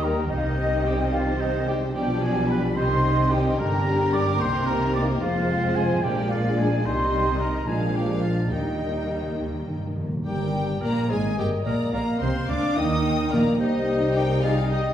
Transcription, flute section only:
0.03 0.31 A#5 medium
0.29 0.33 D#5 medium
0.36 0.44 F5 medium
0.42 0.85 D#5 medium
0.84 1.13 G5 medium
1.12 1.19 F5 medium
1.39 1.67 D#5 medium
1.66 1.72 G5 medium
1.94 2.21 G5 medium
2.23 2.50 G#5 medium
2.50 2.77 B5 medium
2.78 3.32 C6 medium
3.33 3.59 G5 medium
3.60 4.12 A#5 medium
4.14 4.40 D6 medium
4.40 4.67 C6 medium
4.66 4.93 A#5 medium
4.94 5.00 D6 medium
5.22 5.74 F5 medium
5.76 6.03 G#5 medium
6.02 6.29 G5 medium
6.30 6.57 F5 medium
6.58 6.84 G#5 medium
6.84 7.39 C6 medium
7.39 7.66 A#5 medium
7.67 7.95 G#5 medium
7.93 8.00 G5 medium
8.22 8.29 F5 medium
8.51 9.37 D#5 medium
10.26 10.78 G5 medium
10.81 11.10 A#5 medium
11.09 11.37 G#5 medium
11.39 11.45 G5 medium
11.66 11.72 A#5 medium
11.95 12.01 A#5 medium
12.22 12.28 C6 medium
12.49 12.76 D6 medium
12.77 13.32 D#6 medium
13.32 13.60 A#5 medium
13.59 14.14 D#5 medium
14.15 14.21 G5 medium
14.44 14.70 F5 medium
14.71 14.77 D#5 medium

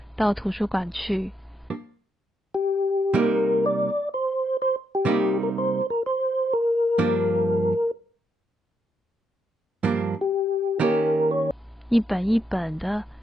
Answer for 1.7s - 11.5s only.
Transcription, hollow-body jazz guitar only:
3.14 3.88 C3 soft
3.14 3.88 G3 medium
3.14 3.89 A#3 medium
3.14 3.89 D#4 medium
5.05 5.80 C3 medium
5.05 5.80 G3 medium
5.05 5.80 A#3 medium
5.05 5.81 D#4 medium
6.98 7.72 G2 soft
6.98 7.72 F3 medium
6.98 7.72 A#3 soft
6.98 7.72 D4 medium
9.83 10.13 G2 soft
9.83 10.13 F3 soft
9.83 10.14 A#3 medium
9.83 10.14 D4 medium
10.80 11.51 D#3 medium
10.80 11.51 A#3 medium
10.80 11.51 C#4 medium
10.80 11.51 G4 medium

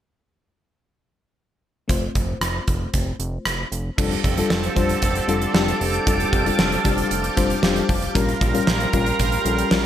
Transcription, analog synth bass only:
1.89 2.08 F1 loud
2.15 2.34 F1 medium
2.41 2.60 F1 loud
2.68 2.86 F1 medium
2.94 3.12 F1 loud
3.19 3.38 F1 loud
3.46 3.65 F1 medium
3.72 3.91 F1 medium
3.98 4.17 F1 loud
4.24 4.43 F1 loud
4.50 4.69 F1 loud
4.76 4.95 F1 loud
5.02 5.21 F1 medium
5.28 5.47 F1 loud
5.54 5.73 F1 loud
5.80 5.99 F1 loud
6.07 6.26 F1 loud
6.33 6.52 F1 loud
6.59 6.78 F1 medium
6.85 7.04 F1 loud
7.11 7.30 F1 loud
7.37 7.56 F1 loud
7.63 7.82 F1 loud
7.89 8.08 F1 medium
8.15 8.34 A#1 loud
8.41 8.60 A#1 loud
8.67 8.86 A#1 medium
8.93 9.12 A#1 loud
9.19 9.38 A#1 medium
9.45 9.64 A#1 loud
9.71 9.86 A#1 loud

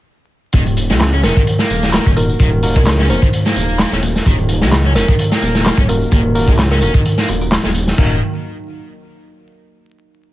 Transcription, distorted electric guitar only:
0.54 0.62 D#3 medium
0.90 0.94 G#3 medium
1.13 1.20 C#4 medium
1.24 1.36 C#4 medium
1.36 1.41 D#3 loud
1.60 2.05 A#3 loud
2.06 2.10 C#4 medium
2.40 2.48 D#3 medium
2.76 2.80 G#3 medium
2.99 3.06 C#4 medium
3.10 3.22 C#4 medium
3.23 3.27 D#3 loud
3.46 3.91 A#3 loud
3.92 3.96 C#4 medium
4.26 4.35 D#3 medium
4.62 4.66 G#3 medium
4.85 4.92 C#4 medium
4.96 5.08 C#4 medium
5.09 5.13 D#3 loud
5.32 5.77 A#3 loud
5.79 5.83 C#4 medium
6.12 6.20 D#3 medium
6.48 6.52 G#3 medium
6.71 6.78 C#4 medium
6.82 6.94 C#4 medium
6.94 6.99 D#3 loud
7.18 7.27 A#3 loud
7.65 7.69 G#3 medium
7.98 8.20 D#3 medium

